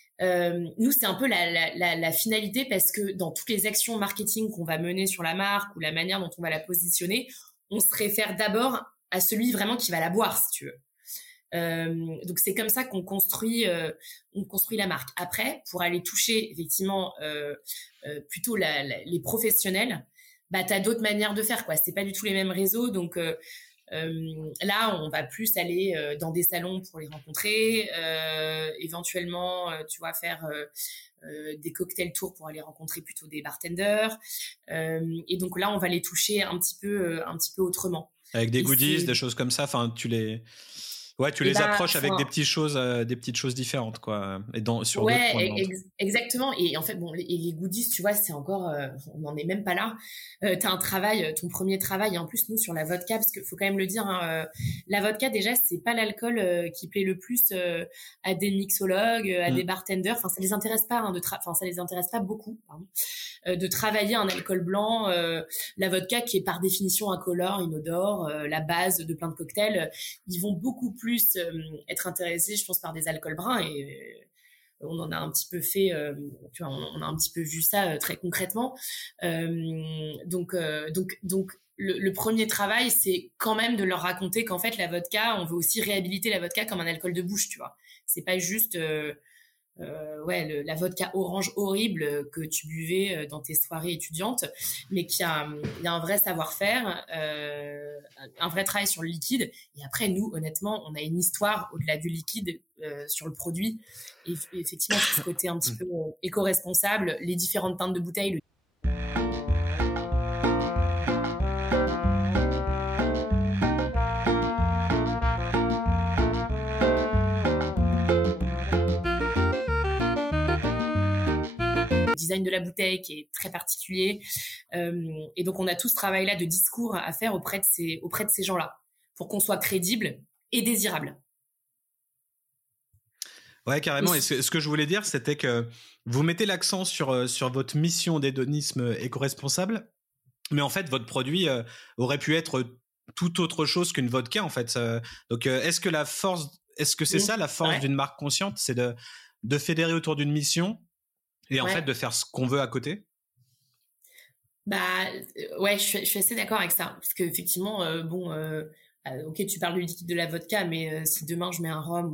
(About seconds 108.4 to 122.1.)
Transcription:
108.84 A#1 D3, bombo low, long guiro
109.15 D4 F4 A#4, bombo rim, high conga, short guiro
109.32 high conga, short guiro
109.48 F2, bombo low, long guiro
109.79 A#1 F3 D4 F4 A#4, bombo low, bombo rim, high conga, short guiro
109.96 bombo rim, short guiro
110.12 A#1, bombo low, long guiro
110.43 D4 F4 A#4, bombo rim, high conga, short guiro
110.60 high conga, short guiro
110.76 F2, bombo low, long guiro
111.07 A#1 F3 D4 F4 C5, bombo rim, high conga, short guiro
111.24 bombo rim, short guiro
111.40 C2 G3, bombo low, long guiro
111.71 G3 D#4 G4 C5, bombo rim, high conga, short guiro
111.87 F3, high conga, short guiro
112.04 G2, bombo low, long guiro
112.29 F#3
112.35 C2 G3 D#4 G4 C5, bombo low, bombo rim, high conga, short guiro
112.51 short guiro
112.67 C2, bombo low, long guiro
112.99 A3 D#4 G4 C5, bombo rim, high conga, short guiro
113.15 short guiro
113.30 G2, bombo low, long guiro
113.61 C2 D#4 G4 D#5 G5, bombo rim, high conga, short guiro
113.78 C5, bombo rim, short guiro
113.94 A#1 A#3, bombo low, long guiro
114.26 A#3 D4 F4 A#4, bombo rim, high conga, short guiro
114.42 high conga, short guiro
114.58 F2, bombo low, long guiro
114.90 A#1 A3 D4 F4 A#4, bombo rim, high conga, short guiro
115.06 A#3, short guiro
115.21 A#1 A#3, bombo low, long guiro
115.38 F3
115.53 A#3 D4 F4 A#4, bombo rim, high conga, short guiro
115.70 high conga, short guiro
115.86 F2, bombo low, long guiro
116.17 A#1 A3 D4 F4 A#4, bombo low, bombo rim, high conga, short guiro
116.33 A#3, short guiro
116.49 C2 A3, bombo low, long guiro
116.81 D#4 G4 C5, bombo rim, high conga, short guiro
116.97 high conga, short guiro
117.13 G2, bombo low, long guiro
117.44 D#2 G3 D#4 G4 C5, bombo rim, high conga, short guiro
117.61 bombo rim, short guiro
117.77 F2 F3, bombo low, high conga, long guiro
117.93 high conga
118.08 F4 A4 C5, bombo rim, short guiro
118.24 low conga, short guiro
118.33 E3
118.40 C2 F3, bombo low, low conga, long guiro
118.66 G3
118.72 F2 F3 F4 A4 C5, bombo rim, low conga, short guiro
118.88 low conga, short guiro
119.04 A#1 F4, long guiro
119.20 D4 F4 A#4
119.36 F2 D4 F4 G4 A#4, high conga, short guiro
119.52 C5, short guiro
119.68 D2 A#4, long guiro
119.84 G4
120.00 A#1 D4 F4 A#4, high conga, short guiro
120.16 D4, short guiro
120.31 D#2 D#4, long guiro
120.47 D#4 F4 G4 A#4
120.63 A#1 D#4 G4 A#4, high conga, short guiro
120.80 high conga, short guiro
120.95 G2, long guiro
121.27 D#2 D#4 G4 A#4, high conga, short guiro
121.43 short guiro
121.59 A#1 F4, long guiro
121.74 D4 F4 A#4
121.90 F2 D4 F4 A#4 C5, high conga, short guiro
122.07 A#4, high conga, short guiro

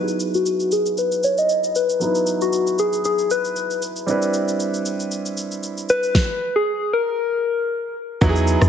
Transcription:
Already playing: F#3 B3 D#4 E4 B4
0.03 G#4
0.08 shaker
0.20 shaker
0.34 F#4, shaker
0.46 shaker
0.60 shaker
0.72 G#4, shaker
0.86 shaker
0.98 B4, shaker
1.12 shaker
1.23 C#5, shaker
1.38 D#5, shaker
1.49 shaker
1.64 shaker
1.75 B4, shaker
1.89 shaker
1.99 F#3 B3 D#4 E4 B4, shaker
2.15 shaker
2.27 shaker
2.41 F#4, shaker
2.53 shaker
2.67 shaker
2.79 G#4, shaker
2.93 shaker
3.04 G#4, shaker
3.19 shaker
3.30 B4, shaker
3.45 shaker
3.56 shaker
3.71 shaker
3.82 shaker
3.96 shaker
4.06 G3 C4 D4 E4 B4, shaker
4.22 shaker
4.34 shaker
4.48 shaker
4.60 shaker
4.74 shaker
4.86 shaker
5.00 shaker
5.11 shaker
5.26 shaker
5.37 shaker
5.52 shaker
5.63 shaker
5.78 shaker
5.89 B4, shaker
6.03 shaker
6.15 kick, snare
6.56 G#4
6.93 A#4
8.21 E2 F#3 B3 D#4 E4 F#4, kick, shaker
8.29 G#4
8.36 shaker
8.47 shaker
8.62 E2, cross-stick, shaker

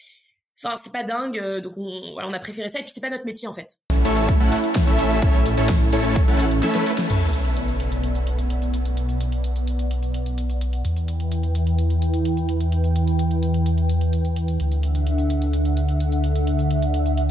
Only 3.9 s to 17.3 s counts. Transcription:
Already playing: A1 A3 C#4 E4
3.93 closed hi-hat
4.05 A1 A3 C#4 E4 A4 C#5, open hi-hat, shaker
4.17 closed hi-hat, shaker
4.29 kick, closed hi-hat, shaker
4.40 A1 A3 C#4 E4 A4 F#5, closed hi-hat
4.52 open hi-hat, shaker
4.64 closed hi-hat, shaker
4.75 kick, snare, closed hi-hat, shaker
4.87 A1 A3 C#4 E4 A4 E5, closed hi-hat
4.99 open hi-hat, shaker
5.10 closed hi-hat, shaker
5.22 A1 A3 C#4 E4 A4 C#5, kick, closed hi-hat, shaker
5.34 closed hi-hat
5.46 open hi-hat, shaker
5.57 A1 A3 C#4 E4 A4 C#5, closed hi-hat, shaker
5.69 kick, snare, closed hi-hat, shaker
5.81 closed hi-hat
5.93 A1 A3 C#4 E4 A4 C#5, open hi-hat, shaker
6.04 closed hi-hat, shaker
6.16 kick, closed hi-hat, shaker
6.28 A1 A3 C#4 E4 A4 F#5, closed hi-hat
6.39 open hi-hat, shaker
6.51 closed hi-hat, shaker
6.63 A3 C#4 E4 A4 E5, snare, closed hi-hat, shaker
6.75 A3 C#4 E4 A4 B4, snare, closed hi-hat
6.86 open hi-hat, shaker
6.98 snare, closed hi-hat, shaker
7.10 B1 B3 B4 D5 F#5, closed hi-hat, crash, sub drop
7.22 closed hi-hat
7.33 closed hi-hat
7.45 closed hi-hat
7.57 closed hi-hat
7.68 closed hi-hat
7.80 closed hi-hat
7.92 closed hi-hat
8.04 closed hi-hat
8.15 closed hi-hat
8.27 closed hi-hat
8.39 closed hi-hat
8.50 closed hi-hat
8.62 closed hi-hat
8.74 closed hi-hat
8.85 closed hi-hat
8.97 closed hi-hat
9.09 closed hi-hat
9.21 closed hi-hat
9.32 closed hi-hat
9.44 closed hi-hat
9.56 closed hi-hat
9.67 closed hi-hat
9.79 closed hi-hat
9.91 closed hi-hat
10.03 closed hi-hat
10.14 closed hi-hat
10.26 closed hi-hat
10.38 closed hi-hat
10.50 closed hi-hat
10.61 closed hi-hat
10.73 closed hi-hat
10.85 E2 E3 E4 B4 G5, closed hi-hat
10.97 closed hi-hat
11.08 closed hi-hat
11.20 closed hi-hat
11.32 closed hi-hat
11.43 closed hi-hat
11.55 closed hi-hat
11.67 closed hi-hat
11.78 closed hi-hat
11.90 closed hi-hat
12.02 closed hi-hat
12.14 closed hi-hat
12.25 closed hi-hat
12.37 closed hi-hat
12.49 closed hi-hat
12.61 closed hi-hat
12.72 closed hi-hat
12.84 closed hi-hat
12.96 closed hi-hat
13.07 closed hi-hat
13.19 closed hi-hat
13.31 closed hi-hat
13.43 closed hi-hat
13.54 closed hi-hat
13.66 closed hi-hat
13.78 closed hi-hat
13.89 closed hi-hat
14.01 closed hi-hat
14.13 closed hi-hat
14.25 closed hi-hat
14.36 closed hi-hat
14.48 closed hi-hat
14.60 D2 D3 D4 E5 F#5, closed hi-hat
14.72 closed hi-hat
14.83 closed hi-hat
14.95 closed hi-hat
15.07 closed hi-hat
15.18 closed hi-hat
15.30 closed hi-hat
15.42 closed hi-hat
15.53 closed hi-hat
15.65 closed hi-hat
15.77 closed hi-hat
15.89 closed hi-hat
16.00 closed hi-hat
16.12 closed hi-hat
16.24 closed hi-hat
16.36 closed hi-hat
16.47 closed hi-hat
16.59 closed hi-hat
16.71 closed hi-hat
16.82 closed hi-hat
16.94 closed hi-hat
17.06 closed hi-hat
17.18 closed hi-hat

